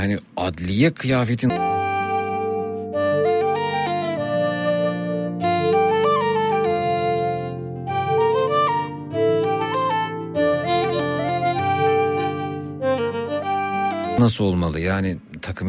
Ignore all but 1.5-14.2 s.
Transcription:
1.50 1.75 F2 medium
1.50 1.75 F3 soft
1.50 1.99 A3 soft
1.50 3.14 C4 soft
1.50 3.54 D4 medium
1.56 2.63 G4 medium
1.56 2.60 G5 medium
1.69 2.92 G2 medium
1.99 2.30 G3 soft
1.99 2.31 A3 soft
1.99 2.32 A#3 medium
2.31 2.60 G3 soft
2.31 2.62 A3 soft
2.31 2.65 A#3 medium
2.60 2.99 G3 soft
2.60 3.47 A3 soft
2.65 3.40 A#3 soft
2.93 4.23 G2 medium
2.93 3.22 D4 medium
2.93 3.26 D5 medium
3.10 4.23 D3 medium
3.24 4.23 G3 medium
3.24 3.43 F4 medium
3.24 3.43 F5 medium
3.41 3.72 A#3 medium
3.41 3.57 G4 medium
3.41 3.57 G5 medium
3.54 3.85 D4 medium
3.54 3.88 A#4 medium
3.54 3.72 A#5 medium
3.72 4.02 A#3 medium
3.72 3.88 G5 medium
3.85 4.46 D4 medium
3.85 4.06 F4 medium
3.85 4.03 F5 medium
4.02 5.93 A#3 medium
4.02 4.17 E4 medium
4.02 4.19 E5 medium
4.16 5.46 A#2 medium
4.16 5.23 D4 medium
4.16 5.27 D5 loud
4.33 5.46 F3 medium
4.46 6.02 D4 medium
4.64 4.94 F4 medium
4.77 5.08 A#4 soft
4.95 5.26 F4 medium
5.08 5.93 A#4 medium
5.26 7.25 F4 medium
5.40 6.70 G2 medium
5.40 5.74 F4 medium
5.40 5.70 F5 loud
5.57 6.70 D3 medium
5.71 6.70 G3 medium
5.71 5.90 G4 medium
5.71 5.93 G5 medium
5.87 6.19 A3 medium
5.87 6.05 A4 medium
5.91 6.06 A5 medium
6.02 6.32 D4 medium
6.02 6.22 D5 medium
6.02 6.18 D6 loud
6.16 6.50 A3 medium
6.16 6.22 C6 medium
6.21 6.37 A#4 medium
6.21 6.34 A#5 medium
6.33 8.35 D4 medium
6.33 6.51 A4 medium
6.33 6.54 A5 medium
6.50 6.94 A3 medium
6.50 6.65 G4 medium
6.50 6.67 G5 loud
6.64 7.93 F2 medium
6.64 7.46 F4 medium
6.64 7.47 F5 medium
6.80 7.93 C3 medium
6.95 8.24 A3 medium
7.12 7.42 C4 medium
7.25 7.57 F4 medium
7.43 7.75 C4 medium
7.58 9.34 F4 medium
7.75 9.42 C4 medium
7.86 9.16 G2 medium
7.86 8.22 G4 medium
7.86 8.19 G5 medium
8.04 9.16 D3 medium
8.18 9.17 A#3 medium
8.18 8.34 A#4 medium
8.18 8.37 A#5 medium
8.34 8.66 D4 medium
8.34 8.48 C5 medium
8.34 8.49 C6 medium
8.49 8.80 G4 medium
8.49 8.68 D5 medium
8.49 8.70 D6 loud
8.67 8.97 D4 medium
8.67 8.80 A#4 medium
8.67 8.81 A#5 medium
8.80 9.74 G4 medium
8.97 10.95 D4 medium
9.11 10.39 A2 medium
9.11 9.45 E4 medium
9.11 9.41 E5 medium
9.28 10.39 E3 medium
9.42 10.80 C4 medium
9.42 9.62 G4 medium
9.42 9.58 G5 medium
9.59 9.89 E4 medium
9.59 9.75 A4 medium
9.59 9.73 A5 medium
9.72 10.05 G4 medium
9.72 9.92 C5 medium
9.72 9.91 C6 loud
9.90 10.20 E4 medium
9.90 10.04 A4 medium
9.90 10.04 A5 medium
10.05 12.19 G4 medium
10.21 10.40 E4 medium
10.34 11.63 F2 medium
10.34 10.64 D4 medium
10.34 10.66 D5 loud
10.51 11.63 C3 medium
10.64 11.95 A3 medium
10.64 10.85 F4 medium
10.64 10.84 F5 loud
10.81 11.13 C4 medium
10.81 10.90 G4 medium
10.81 10.90 G5 medium
10.89 11.00 F4 medium
10.89 10.94 F5 medium
10.94 11.26 D4 medium
10.94 11.20 D5 medium
10.99 11.30 D4 medium
11.13 11.41 C4 medium
11.19 11.25 E5 medium
11.24 12.05 D4 medium
11.24 11.40 F5 medium
11.28 11.44 F4 medium
11.40 14.18 C4 medium
11.40 11.54 F5 medium
11.45 11.60 F4 medium
11.55 12.79 G2 medium
11.55 11.87 G4 medium
11.55 12.44 G5 loud
11.74 12.86 D3 medium
11.86 13.10 A#3 medium
11.86 12.19 G4 medium
11.86 11.90 A4 medium
12.05 12.35 D4 medium
12.17 12.21 F4 medium
12.17 12.48 G4 medium
12.17 12.50 G4 medium
12.35 12.65 D4 medium
12.49 14.18 G4 medium
12.65 13.10 D4 medium
12.80 14.09 G2 medium
12.80 12.99 C4 medium
12.80 12.96 C5 medium
12.98 13.12 A#3 medium
12.98 13.11 A#4 medium
13.10 13.72 G3 medium
13.10 13.73 A#3 soft
13.10 13.27 A#3 medium
13.10 13.74 D4 medium
13.10 13.28 A#4 medium
13.27 13.41 D4 medium
13.27 13.44 D5 medium
13.42 13.92 G4 medium
13.42 13.94 G5 medium
13.73 14.09 G3 medium
13.73 14.18 A#3 soft
13.73 14.18 D4 soft
13.91 14.05 E4 medium
13.91 14.07 E5 medium
14.03 14.18 F2 soft
14.03 14.16 F4 medium
14.03 14.18 F5 medium

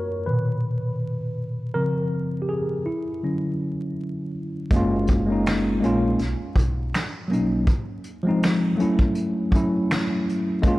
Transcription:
0.00 0.28 F#2 soft
0.00 0.28 A#3 medium
0.00 0.28 F4 soft
0.00 0.28 F#4 medium
0.00 0.27 A#4 medium
0.00 0.28 C#5 medium
0.26 1.34 A#2 medium
0.26 1.34 B2 soft
0.26 1.34 D#3 soft
0.26 1.33 B4 medium
1.74 2.26 C#3 soft
1.74 2.26 F3 soft
1.74 2.26 C4 medium
1.74 2.44 A#4 loud
2.42 2.48 G4 medium
2.49 2.87 G#4 medium
2.86 4.30 E4 medium
3.23 4.67 D3 medium
3.23 4.67 F#3 soft
3.23 4.67 C#4 medium
4.71 5.78 F#1 loud
4.71 5.12 G#3 loud
4.71 5.13 A#3 medium
4.71 kick loud
4.71 closed hi-hat medium
4.75 5.14 C#4 medium
4.75 5.15 F4 loud
5.07 kick medium
5.07 closed hi-hat medium
5.26 5.68 G#3 medium
5.26 5.69 A#3 medium
5.26 5.70 C#4 medium
5.32 5.71 D#4 loud
5.46 finger snap medium
5.46 snare loud
5.46 closed hi-hat medium
5.80 6.17 A#1 medium
5.80 6.18 G#3 medium
5.80 6.19 A#3 medium
5.80 6.20 C#4 medium
5.80 closed hi-hat medium
5.86 6.21 F4 medium
6.19 6.38 B1 medium
6.19 snare soft
6.19 closed hi-hat medium
6.40 muted upright bass stroke soft
6.56 6.90 B1 medium
6.56 kick medium
6.56 closed hi-hat medium
6.94 finger snap medium
6.94 snare loud
6.94 closed hi-hat medium
7.28 7.65 B1 medium
7.28 7.66 F#3 medium
7.28 7.67 A#3 medium
7.28 7.68 C#4 medium
7.33 7.69 D#4 medium
7.33 closed hi-hat medium
7.67 kick loud
7.67 closed hi-hat medium
8.04 closed hi-hat medium
8.23 8.64 F3 medium
8.23 8.65 G#3 medium
8.23 8.66 C4 medium
8.29 8.67 D#4 medium
8.43 finger snap medium
8.43 snare loud
8.43 closed hi-hat medium
8.76 9.38 F#3 medium
8.76 9.39 A3 medium
8.76 9.40 C#4 medium
8.80 9.41 E4 medium
8.80 closed hi-hat medium
8.99 kick medium
9.15 closed hi-hat medium
9.51 10.34 F#3 medium
9.51 10.35 A3 medium
9.51 10.36 C#4 medium
9.51 kick medium
9.55 10.37 E4 medium
9.55 closed hi-hat medium
9.91 finger snap medium
9.91 snare loud
9.91 closed hi-hat medium
10.29 closed hi-hat medium
10.62 10.79 G#3 loud
10.62 10.79 A#3 medium
10.62 10.79 C#4 medium
10.62 kick loud
10.62 closed hi-hat medium
10.68 10.79 F4 loud

